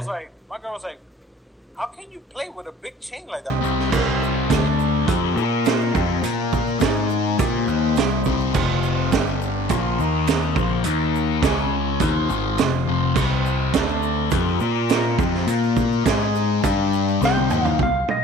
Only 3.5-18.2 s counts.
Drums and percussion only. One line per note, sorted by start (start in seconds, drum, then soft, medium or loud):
3.64 shaker medium
3.79 snare soft
3.92 kick loud
3.92 crash medium
3.92 shaker loud
4.23 shaker medium
4.50 kick medium
4.50 snare medium
4.50 closed hi-hat medium
4.50 shaker medium
4.66 shaker soft
4.80 shaker medium
5.08 kick medium
5.08 closed hi-hat medium
5.08 shaker loud
5.38 shaker medium
5.65 snare loud
5.65 closed hi-hat medium
5.65 shaker loud
5.81 shaker soft
5.95 kick loud
5.95 shaker medium
6.24 closed hi-hat medium
6.24 shaker loud
6.53 kick medium
6.53 shaker medium
6.67 shaker soft
6.80 kick medium
6.80 snare loud
6.80 closed hi-hat medium
6.80 shaker loud
6.96 shaker soft
7.10 shaker medium
7.39 kick loud
7.39 closed hi-hat medium
7.39 shaker loud
7.68 shaker medium
7.96 snare loud
7.96 closed hi-hat medium
7.96 shaker medium
8.10 shaker soft
8.24 kick medium
8.24 shaker medium
8.40 shaker soft
8.54 kick loud
8.54 crash medium
8.54 shaker medium
8.83 shaker medium
9.12 kick medium
9.12 snare loud
9.12 closed hi-hat medium
9.12 shaker loud
9.27 shaker soft
9.42 shaker medium
9.69 kick medium
9.69 closed hi-hat medium
9.69 shaker medium
10.00 shaker medium
10.27 snare loud
10.27 closed hi-hat medium
10.27 shaker loud
10.42 shaker soft
10.56 kick loud
10.56 shaker medium
10.84 closed hi-hat medium
10.84 shaker loud
11.16 shaker medium
11.43 kick medium
11.43 snare loud
11.43 closed hi-hat medium
11.43 shaker medium
11.58 shaker soft
12.00 kick medium
12.00 closed hi-hat medium
12.00 shaker medium
12.30 shaker medium
12.58 snare loud
12.58 closed hi-hat medium
12.58 shaker medium
12.73 shaker soft
13.16 kick loud
13.16 crash medium
13.16 shaker loud
13.46 shaker medium
13.74 kick medium
13.74 snare loud
13.74 closed hi-hat medium
13.74 shaker loud
13.89 shaker soft
14.03 shaker medium
14.31 kick medium
14.31 closed hi-hat medium
14.31 shaker loud
14.60 shaker medium
14.89 snare loud
14.89 closed hi-hat medium
14.89 shaker loud
15.19 kick loud
15.19 shaker medium
15.34 snare soft
15.47 closed hi-hat medium
15.47 shaker loud
15.63 shaker soft
15.77 kick medium
15.77 shaker medium
15.92 shaker soft
16.06 kick medium
16.06 snare loud
16.06 closed hi-hat medium
16.06 shaker loud
16.22 shaker soft
16.35 shaker medium
16.64 kick loud
16.64 closed hi-hat medium
16.64 shaker medium
16.93 shaker medium
17.08 shaker soft
17.22 snare medium
17.22 shaker medium
17.37 high tom medium
17.37 shaker soft
17.50 mid tom medium
17.50 shaker medium
17.65 floor tom medium
17.65 shaker soft
17.79 kick medium
17.79 floor tom medium
18.08 mid tom medium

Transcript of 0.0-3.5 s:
was like, my girl was like, how can you play with a big chain like that?